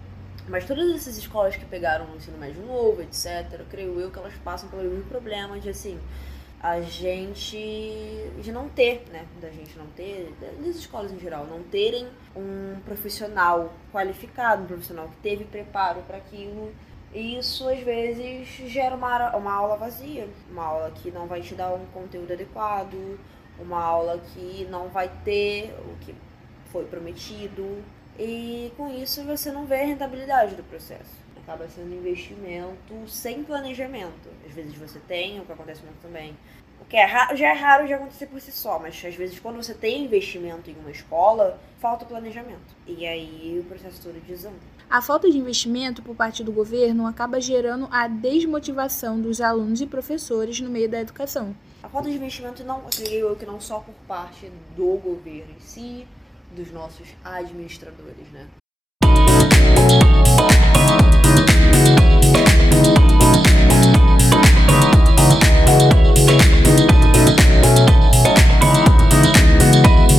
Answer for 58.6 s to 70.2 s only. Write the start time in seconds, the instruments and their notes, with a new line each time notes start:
59.02 fingered electric bass B1, grand piano F#3 A3 C#4 D#4, clean electric guitar D#4 A4 B4, kick, closed hi-hat, tambourine
59.15 closed hi-hat, tambourine
59.27 fingered electric bass B2, grand piano F#3 A3 C#4 D#4, open hi-hat
59.39 muted fingered electric bass stroke, closed hi-hat, tambourine, high conga
59.51 fingered electric bass B1, grand piano F#3 A3 C#4 D#4, kick, clap, closed hi-hat
59.65 tambourine
59.76 fingered electric bass B2, grand piano F#3 A3 C#4 G#5, muted clean electric guitar stroke, open hi-hat
59.89 closed hi-hat, tambourine
60.01 fingered electric bass B1, clean electric guitar D#4 A4 C#5, kick, closed hi-hat, tambourine, high conga
60.14 tambourine
60.25 fingered electric bass B2, open hi-hat
60.38 grand piano F#3 A3 C#4 D#4, clean electric guitar D#4 A4 B4, muted fingered electric bass stroke, closed hi-hat, tambourine
60.50 fingered electric bass B1, kick, clap, closed hi-hat
60.63 muted clean electric guitar stroke, tambourine
60.74 fingered electric bass C#3, grand piano E3 G#3 B3 D#4, clean electric guitar E4 B4 C#5, open hi-hat, high conga
60.88 closed hi-hat, tambourine
60.99 fingered electric bass C#2, kick, closed hi-hat, tambourine
61.12 closed hi-hat, tambourine
61.23 fingered electric bass C#3, grand piano E3 G#3 B3 D#4, open hi-hat
61.37 muted fingered electric bass stroke, closed hi-hat, tambourine, high conga
61.48 fingered electric bass C#2, grand piano E3 G#3 B3 D#4, kick, clap, closed hi-hat, tambourine
61.61 tambourine
61.72 fingered electric bass C#3, grand piano E3 G#3 B3 F#4, muted clean electric guitar stroke, open hi-hat
61.85 closed hi-hat, tambourine
61.97 fingered electric bass C#2, clean electric guitar E4 B4 C#5, kick, closed hi-hat, tambourine, high conga
62.10 muted fingered electric bass stroke, tambourine
62.22 fingered electric bass C#3, open hi-hat
62.34 grand piano E3 G#3 B3 D#5, clean electric guitar E4 B4 C#5, muted fingered electric bass stroke, clap, closed hi-hat, tambourine
62.47 fingered electric bass C#2, kick, clap, closed hi-hat
62.60 muted clean electric guitar stroke, tambourine
62.71 fingered electric bass C#3, grand piano E3 G#3 B3 D#4, muted clean electric guitar stroke, open hi-hat, high conga
62.84 closed hi-hat, tambourine
62.96 fingered electric bass B1, clean electric guitar D#4 A4 B4, kick, closed hi-hat
63.09 closed hi-hat, tambourine
63.20 fingered electric bass B2, grand piano F#3 A3 C#4 D#4, open hi-hat
63.33 muted fingered electric bass stroke, closed hi-hat, tambourine, high conga
63.45 fingered electric bass B1, grand piano F#3 A3, kick, clap, closed hi-hat, tambourine
63.58 tambourine
63.69 fingered electric bass B2, grand piano F#3 A3 C#4 G#5, muted clean electric guitar stroke, open hi-hat
63.82 closed hi-hat, tambourine
63.94 fingered electric bass B1, clean electric guitar D#4 A4 B4, kick, closed hi-hat, tambourine, high conga
64.08 tambourine
64.19 fingered electric bass B2, open hi-hat
64.31 grand piano F#3 A3 C#4 D#4, clean electric guitar D#4 A4 B4, muted fingered electric bass stroke, closed hi-hat, tambourine
64.43 fingered electric bass B1, kick, clap, closed hi-hat, tambourine
64.56 muted clean electric guitar stroke, tambourine
64.68 fingered electric bass C#3, grand piano E3 G#3 B3 D#4, clean electric guitar E4 B4 C#5, open hi-hat, high conga
64.81 closed hi-hat, tambourine
64.93 fingered electric bass C#2, grand piano E3, kick, closed hi-hat
65.05 closed hi-hat, tambourine
65.17 fingered electric bass C#3, grand piano E3 G#3 B3 D#4, open hi-hat
65.30 muted fingered electric bass stroke, closed hi-hat, tambourine, high conga
65.41 fingered electric bass C#2, grand piano E3 G#3 B3 D#4, kick, clap, closed hi-hat, tambourine
65.55 tambourine
65.66 fingered electric bass C#3, grand piano E3 G#3 B3 F#4, muted clean electric guitar stroke, open hi-hat
65.80 closed hi-hat, tambourine
65.91 fingered electric bass C#2, clean electric guitar E4 B4 C#5, kick, closed hi-hat, tambourine, high conga
66.04 muted fingered electric bass stroke, tambourine
66.16 fingered electric bass C#3, open hi-hat
66.28 grand piano E3 G#3 B3, clean electric guitar E4 B4 C#5, clap, closed hi-hat, tambourine
66.40 fingered electric bass C#2, kick, clap, closed hi-hat, tambourine
66.53 muted clean electric guitar stroke, tambourine
66.64 fingered electric bass C#3, grand piano E3 G#3 B3 D#4, muted clean electric guitar stroke, open hi-hat, high conga
66.78 closed hi-hat, tambourine
66.89 fingered electric bass B1, clean electric guitar D#4 A4 B4, kick, closed hi-hat, tambourine
67.01 closed hi-hat, tambourine, low conga
67.14 fingered electric bass B2, grand piano F#3 A3 C#4 D#4, open hi-hat
67.27 muted fingered electric bass stroke, closed hi-hat, tambourine, high conga
67.38 fingered electric bass B1, grand piano F#3 A3 C#4 D#4, kick, clap, closed hi-hat, tambourine
67.51 tambourine
67.62 fingered electric bass B2, grand piano F#3 A3 C#4 G#5, muted clean electric guitar stroke, open hi-hat
67.76 closed hi-hat, tambourine
67.87 fingered electric bass B1, clean electric guitar D#4 A4 B4, kick, closed hi-hat, tambourine, high conga
68.01 tambourine
68.12 fingered electric bass B2, open hi-hat
68.25 grand piano F#3 A3 C#4 D#4, clean electric guitar D#4 A4 C#5, muted fingered electric bass stroke, closed hi-hat, tambourine
68.37 fingered electric bass B1, kick, clap, closed hi-hat
68.50 muted clean electric guitar stroke, tambourine
68.61 fingered electric bass C#3, grand piano E3 G#3 B3 D#4, clean electric guitar E4 B4 C#5, open hi-hat, high conga
68.74 closed hi-hat, tambourine
68.86 fingered electric bass C#2, grand piano E3, kick, closed hi-hat
68.99 closed hi-hat, tambourine, low conga
69.10 fingered electric bass C#3, grand piano E3 G#3 B3 D#4, open hi-hat
69.23 muted fingered electric bass stroke, closed hi-hat, tambourine, high conga
69.35 fingered electric bass C#2, grand piano E3 G#3 B3 D#4, kick, clap, closed hi-hat, tambourine
69.48 tambourine
69.59 fingered electric bass C#3, grand piano E3 G#3 B3 F#4, muted clean electric guitar stroke, open hi-hat
69.73 closed hi-hat, tambourine
69.84 fingered electric bass C#2, clean electric guitar E4 B4 D#5, kick, closed hi-hat, tambourine, high conga
69.97 muted fingered electric bass stroke, tambourine
70.09 fingered electric bass C#3, open hi-hat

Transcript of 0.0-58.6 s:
mas todas essas escolas que pegaram o ensino médio novo, etc., creio eu que elas passam pelo mesmo problema de assim a gente de não ter, né, da gente não ter, das escolas em geral, não terem um profissional qualificado, um profissional que teve preparo para aquilo. E isso às vezes gera uma, uma aula vazia, uma aula que não vai te dar um conteúdo adequado, uma aula que não vai ter o que foi prometido. E com isso você não vê a rentabilidade do processo acaba sendo investimento sem planejamento. Às vezes você tem, o que acontece muito também. O que é raro, já é raro de acontecer por si só, mas às vezes quando você tem investimento em uma escola, falta planejamento. E aí o processo todo desanda. A falta de investimento por parte do governo acaba gerando a desmotivação dos alunos e professores no meio da educação. A falta de investimento não, eu que não só por parte do governo em si, dos nossos administradores, né?